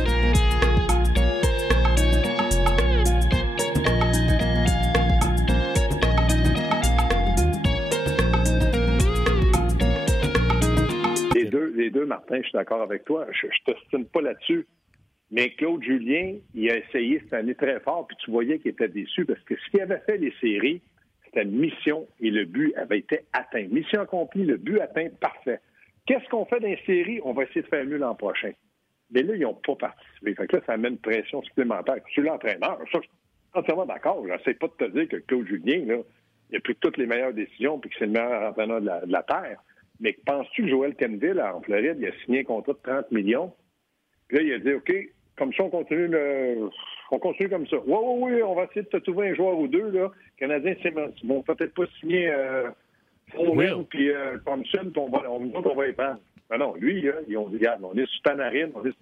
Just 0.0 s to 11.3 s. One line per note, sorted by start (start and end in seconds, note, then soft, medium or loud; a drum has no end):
0.00 3.28 C#3 medium
0.00 3.28 G#3 medium
0.00 3.28 A#3 medium
0.00 11.35 F4 medium
0.00 11.35 G#5 medium
0.06 0.58 A#1 medium
0.06 0.21 A#3 medium
0.06 0.33 A#4 loud
0.06 shaker soft
0.23 0.75 A#3 medium
0.34 0.85 G#4 medium
0.34 kick loud
0.34 open hi-hat medium
0.34 shaker medium
0.51 shaker soft
0.62 1.12 A#1 medium
0.62 cross-stick loud
0.62 shaker soft
0.77 kick loud
0.89 1.03 F4 medium
0.89 open hi-hat medium
0.89 low woodblock medium
0.89 shaker medium
1.05 shaker soft
1.16 1.28 A#1 loud
1.16 1.42 A#3 medium
1.16 1.41 C#5 loud
1.16 shaker soft
1.43 1.96 A#4 medium
1.43 1.94 C5 loud
1.43 kick loud
1.43 open hi-hat medium
1.43 shaker medium
1.59 shaker soft
1.70 2.20 A#1 loud
1.70 cross-stick loud
1.70 shaker soft
1.85 low woodblock medium
1.97 2.11 D#4 medium
1.97 2.23 C#5 loud
1.97 open hi-hat medium
1.97 shaker medium
2.12 2.19 D#4 medium
2.12 shaker soft
2.24 2.38 A#3 medium
2.24 3.01 C#5 loud
2.24 shaker soft
2.39 2.92 A#3 medium
2.39 low woodblock medium
2.51 2.79 F1 loud
2.51 open hi-hat medium
2.51 shaker medium
2.66 low woodblock medium
2.66 shaker soft
2.78 3.28 A#1 medium
2.78 cross-stick loud
2.78 shaker soft
3.05 3.20 F4 medium
3.05 open hi-hat medium
3.05 shaker medium
3.21 shaker soft
3.32 3.44 A#1 loud
3.32 11.35 D#3 medium
3.32 11.35 G#3 medium
3.32 3.58 A#3 medium
3.32 11.35 C#4 medium
3.32 3.39 C5 medium
3.32 kick loud
3.32 shaker soft
3.59 4.12 A#4 medium
3.59 3.66 C#5 medium
3.59 open hi-hat medium
3.59 shaker medium
3.75 low conga medium
3.75 shaker soft
3.85 4.37 A#1 loud
3.85 4.39 D#5 medium
3.85 cross-stick loud
3.85 shaker soft
4.01 high bongo medium
4.01 low woodblock medium
4.13 4.27 D#4 medium
4.13 open hi-hat medium
4.13 shaker medium
4.28 4.35 D#4 medium
4.28 kick medium
4.28 low conga medium
4.28 shaker soft
4.40 4.91 A#1 medium
4.40 4.54 A#3 medium
4.40 4.66 D#5 loud
4.40 shaker soft
4.55 5.08 A#3 medium
4.66 5.17 F5 loud
4.66 kick loud
4.66 open hi-hat medium
4.66 high bongo soft
4.66 shaker medium
4.83 shaker soft
4.94 5.45 A#1 medium
4.94 cross-stick loud
4.94 shaker soft
5.10 kick loud
5.10 high bongo soft
5.21 5.36 F4 medium
5.21 open hi-hat medium
5.21 high conga medium
5.21 low conga medium
5.21 low woodblock medium
5.21 shaker medium
5.37 shaker soft
5.48 5.60 A#1 loud
5.48 5.74 A#3 medium
5.48 5.74 C5 medium
5.48 shaker soft
5.75 6.28 A#4 medium
5.75 5.83 C#5 medium
5.75 kick loud
5.75 open hi-hat medium
5.75 shaker medium
5.90 high bongo soft
5.90 low conga medium
5.90 shaker soft
6.02 6.53 A#1 loud
6.02 6.28 D#5 medium
6.02 cross-stick loud
6.02 shaker soft
6.18 high bongo medium
6.18 low woodblock medium
6.29 6.43 D#4 medium
6.29 6.55 D#5 loud
6.29 open hi-hat medium
6.29 shaker medium
6.44 6.51 D#4 loud
6.44 low conga medium
6.44 shaker soft
6.56 6.70 A#3 medium
6.56 6.82 D#5 loud
6.56 shaker soft
6.71 7.24 A#3 medium
6.71 low woodblock medium
6.83 7.06 A#1 medium
6.83 7.33 F5 loud
6.83 open hi-hat medium
6.83 high bongo medium
6.83 shaker medium
6.99 low woodblock medium
6.99 shaker soft
7.10 7.39 F1 medium
7.10 cross-stick loud
7.10 shaker soft
7.27 high bongo soft
7.27 high conga medium
7.37 7.50 D#2 medium
7.37 7.52 F4 medium
7.37 open hi-hat medium
7.37 shaker medium
7.53 high bongo soft
7.53 high conga medium
7.53 shaker soft
7.64 7.77 A#1 loud
7.64 7.90 A#3 medium
7.64 7.92 C#5 loud
7.64 kick loud
7.64 shaker soft
7.92 8.45 A#4 medium
7.92 8.74 C5 loud
7.92 open hi-hat medium
7.92 shaker medium
8.06 low conga medium
8.06 shaker soft
8.19 8.69 A#1 loud
8.19 cross-stick loud
8.19 shaker soft
8.34 high bongo medium
8.34 low woodblock medium
8.46 8.59 D#4 medium
8.46 open hi-hat medium
8.46 shaker medium
8.60 8.67 D#4 loud
8.60 kick medium
8.60 low conga medium
8.60 shaker soft
8.72 9.23 A#1 medium
8.72 8.86 A#3 medium
8.72 8.99 A#4 loud
8.72 shaker soft
8.88 9.40 A#3 medium
9.00 9.51 G#4 medium
9.00 kick loud
9.00 open hi-hat loud
9.00 high bongo soft
9.00 shaker medium
9.15 shaker soft
9.26 9.77 A#1 medium
9.26 cross-stick loud
9.26 shaker soft
9.42 kick loud
9.42 high bongo medium
9.53 9.68 F4 medium
9.53 open hi-hat medium
9.53 high conga medium
9.53 low conga medium
9.53 low woodblock medium
9.53 shaker medium
9.69 shaker soft
9.81 9.93 A#1 loud
9.81 10.07 A#3 medium
9.81 10.06 C#5 loud
9.81 shaker soft
9.96 cross-stick soft
10.08 10.61 A#4 medium
10.08 10.23 C5 loud
10.08 kick loud
10.08 open hi-hat medium
10.08 shaker medium
10.22 10.61 A#4 loud
10.22 high bongo soft
10.22 low conga loud
10.22 shaker soft
10.35 10.86 A#1 loud
10.35 cross-stick loud
10.35 shaker soft
10.50 high bongo medium
10.50 high conga medium
10.50 low woodblock medium
10.62 10.75 D#4 medium
10.62 10.90 G#4 medium
10.62 open hi-hat medium
10.62 shaker medium
10.77 10.84 D#4 loud
10.77 low conga medium
10.77 shaker soft
10.89 11.02 A#3 medium
10.89 11.35 F4 medium
10.89 shaker soft
11.04 11.15 A#3 medium
11.04 low woodblock medium
11.16 open hi-hat loud
11.16 high bongo soft
11.16 shaker medium
11.31 11.35 C4 medium
11.31 low conga medium
11.31 low woodblock medium